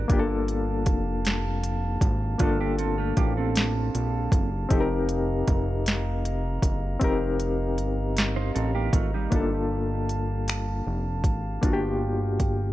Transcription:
0.08 G1 A#3 D4 F4 G4 F5 A5, kick, closed hi-hat
0.13 G4
0.19 A4
0.48 closed hi-hat
0.86 F1, kick, closed hi-hat
1.25 snare, closed hi-hat
1.64 closed hi-hat
2.01 G#1, kick, closed hi-hat
2.38 G1 A3 A#3 D4 F4, kick, closed hi-hat
2.44 A4
2.60 A#3 G4
2.79 C4 A4, closed hi-hat
2.98 A3 F4
3.17 A1 A#3 G4, kick, closed hi-hat
3.37 C4 A4
3.56 snare, closed hi-hat
3.95 A#1, closed hi-hat
4.32 F#1, kick, closed hi-hat
4.69 F1 C4 D#4 G4 D#5 F5 A#5, kick, closed hi-hat
4.74 A4
4.81 A#4
5.09 closed hi-hat
5.47 F1, kick, closed hi-hat
5.86 snare, closed hi-hat
6.25 closed hi-hat
6.62 F#1, kick, closed hi-hat
7.00 F1 C4 D#4 G4, kick, closed hi-hat
7.04 A#4
7.40 closed hi-hat
7.78 G1, closed hi-hat
8.17 snare, closed hi-hat
8.36 D#4 C5
8.55 A1 C4 A4, closed hi-hat
8.75 A#3 G4
8.93 G#1 A3 F4, kick, closed hi-hat
9.14 G3 D#4
9.30 G1 A#3 D4 F4 G4 F5 A5, kick, closed hi-hat
9.36 A4
10.09 closed hi-hat
10.48 finger snap, closed hi-hat
10.87 F1
11.24 G#1, kick, closed hi-hat
11.61 G1 A#3 D4 F4 G5, kick, closed hi-hat
11.66 F#4
11.73 G4
12.40 kick, closed hi-hat

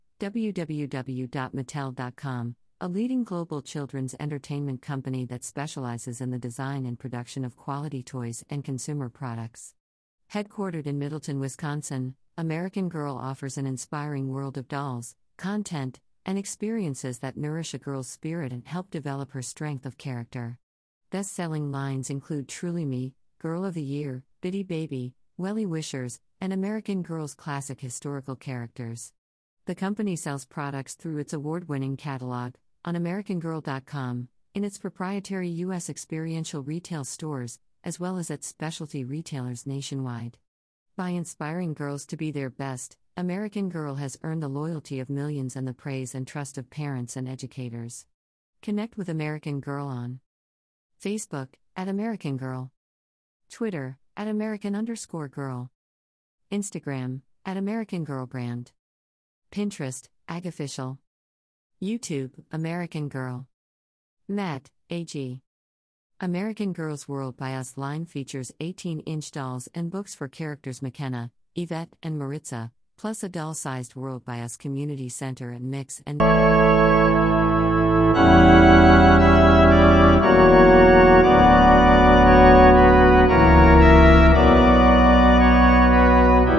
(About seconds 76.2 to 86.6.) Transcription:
Already playing: A1 A2 E3 A3 E4 C#5
78.14 E1 E2 G3 C#4 E4 F#5
79.19 E5
79.71 D5
80.22 E1 E2 F#3 A#3 F#4 C#5
81.23 D1 D2 F#3 B3 F#4 D5
82.26 C#5
82.76 B4
83.28 C#1 C#2 E3 A#3 A#4 C#5
83.81 E5
84.34 B1 B2 F#3 B3 F#4 D5
85.40 C#5
85.93 B4
86.46 E1 E2 G3 B3 E4 G4

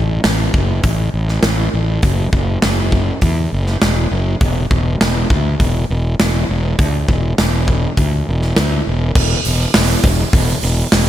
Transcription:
Already playing: A1
0.24 A1, snare, open hi-hat
0.54 F#1, kick
0.83 A1, kick, open hi-hat
1.14 A1
1.28 snare
1.43 A1, snare, open hi-hat
1.74 A1
2.02 F#1, kick, open hi-hat
2.33 F#1, kick
2.62 F#1, snare, open hi-hat
2.92 kick
3.22 E2, kick, open hi-hat
3.52 F#1
3.66 snare
3.82 E1, snare, open hi-hat
4.11 F#1
4.41 E1, kick, open hi-hat
4.71 E1, kick
5.00 E1, snare, open hi-hat
5.30 D2, kick
5.60 E1, kick, open hi-hat
5.90 E1
6.20 E1, snare, open hi-hat
6.49 E1
6.79 D2, kick, open hi-hat
7.08 E1, kick
7.38 E1, snare, open hi-hat
7.68 kick
7.97 D2, kick, open hi-hat
8.29 E1
8.42 snare
8.56 D2, snare, open hi-hat
8.87 E1
9.15 E1, kick, crash
9.45 E1, open hi-hat
9.74 E1, snare, open hi-hat
10.03 E1, kick, open hi-hat
10.33 E1, kick, open hi-hat
10.63 E1, open hi-hat
10.92 E1, snare, open hi-hat

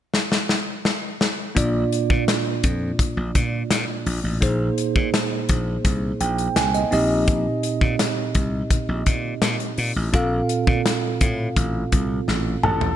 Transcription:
0.14 snare
0.32 snare
0.49 snare
0.85 snare
1.21 snare
1.55 A#1 A#2 A#3 D4 F4 D5, kick, closed hi-hat
1.93 closed hi-hat
2.10 A#2, kick
2.28 snare, closed hi-hat
2.63 F2, kick, closed hi-hat
2.99 kick, closed hi-hat
3.17 A#1
3.35 A#2, kick, closed hi-hat
3.71 A#2, snare, closed hi-hat
4.06 A#1, open hi-hat
4.24 A1
4.41 A#1 A#2 A#3 D#4 G#4 C5, kick, closed hi-hat
4.78 closed hi-hat
4.96 A#2, kick
5.14 snare, closed hi-hat
5.49 A#1, kick, closed hi-hat
5.85 C2, kick, closed hi-hat
6.20 A#1 G5, closed hi-hat
6.38 closed hi-hat
6.56 C2 G#5, snare, closed hi-hat
6.74 D#5, closed hi-hat
6.91 A#1 A#2 C4 D#4 G4 D#5, open hi-hat
7.28 kick, closed hi-hat
7.63 closed hi-hat
7.81 A#2, kick
7.99 snare, closed hi-hat
8.35 C2, kick, closed hi-hat
8.70 kick, closed hi-hat
8.89 A#1
9.06 A#2, kick, closed hi-hat
9.42 A#2, snare, closed hi-hat
9.60 closed hi-hat
9.78 A#2, open hi-hat
9.96 A1
10.13 A#1 A#2 C4 F4 A4 F5, kick, closed hi-hat
10.49 closed hi-hat
10.67 A#2, kick
10.86 snare, closed hi-hat
11.21 A2, kick, closed hi-hat
11.56 A1, kick, closed hi-hat
11.92 C2, kick, closed hi-hat
12.28 A1, snare
12.63 A1 A4, mid tom
12.81 floor tom

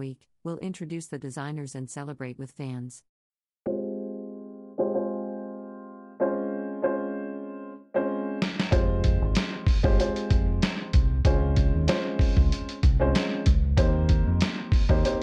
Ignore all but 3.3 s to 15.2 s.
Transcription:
3.66 G#3 C4 F4 G4 C5
4.78 G#3 C4 F4 G4 C5
4.94 G#3 C4 F4 G4 C5
6.20 G#3 C4 C#4 F4 C5
6.82 G#3 C4 C#4 F4 C5
7.94 G#3 C4 C#4 F4 C5
8.42 snare
8.60 snare
8.71 F1 G#3 C4 F4 G4 C5, kick, closed hi-hat
9.04 kick, closed hi-hat
9.22 G#1
9.35 snare, closed hi-hat
9.67 kick, open hi-hat
9.83 G1 G#3 C4 F4 G4 C5, kick
9.99 G#3 C4 F4 G4 C5, closed hi-hat
10.16 closed hi-hat
10.30 F1, kick, closed hi-hat
10.62 snare, closed hi-hat
10.93 C2, kick, closed hi-hat
11.25 C#2 G#3 C4 C#4 F4 C5, kick, closed hi-hat
11.56 kick, closed hi-hat
11.75 D#2
11.87 G#3 C4 C#4 F4 C5, snare, closed hi-hat
12.19 kick, open hi-hat
12.37 C#2, kick
12.52 closed hi-hat
12.69 closed hi-hat
12.83 C2, kick, closed hi-hat
13.00 G#3 C4 C#4 F4 C5
13.15 snare, closed hi-hat
13.46 C#2, kick, closed hi-hat
13.77 D#2 A#3 C4 D#4 G4 C5, kick, closed hi-hat
14.09 kick, closed hi-hat
14.27 F2
14.41 snare, closed hi-hat
14.72 kick, open hi-hat
14.89 D#2 A#3 C4 D#4 G4 C5, kick
15.04 A#3 C4 D#4 G4 C5, closed hi-hat

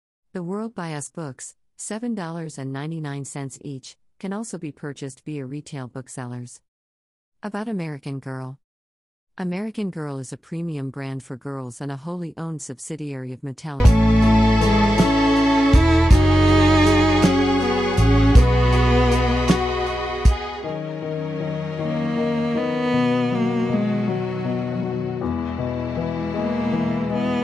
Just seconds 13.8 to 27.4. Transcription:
13.84 A1 A3 C#4 A4 C#5 E5 A5 C#6, kick, closed hi-hat
14.22 E4, closed hi-hat
14.60 E3 G#3, closed hi-hat
14.98 C#4 E4, snare, closed hi-hat
15.36 closed hi-hat
15.73 E1 E4, kick, closed hi-hat
16.10 F#1 F#3 D#4 G#4 F#5 C#6, kick, closed hi-hat
16.48 F#3, closed hi-hat
16.85 F#3, closed hi-hat
17.22 F#3 C#4, snare, closed hi-hat
17.60 B3, closed hi-hat
17.97 A1 C#4, closed hi-hat
18.35 B1 B3 F#4 D#5 B5, kick, closed hi-hat
18.73 F#4, closed hi-hat
19.10 B3 F#4, closed hi-hat
19.48 F#4, snare, closed hi-hat
19.87 closed hi-hat
20.25 C#2 G#4, kick, closed hi-hat
20.64 D#3 F#3 C#4 D#4 A#4
21.02 D#3
21.40 D#3
21.79 D#3 A#3
22.17 D#3
22.55 D#3 B3
22.93 B2 D#3 F#3 F#4
23.31 F#3 A#3
23.69 B2
23.73 G#3
24.08 F#3
24.45 B2
24.82 F#3
25.21 E2 B2 E3 G#3 E4
25.58 B2
25.97 E3
26.34 G#3 A#3
26.72 E3
27.10 G#3 B3

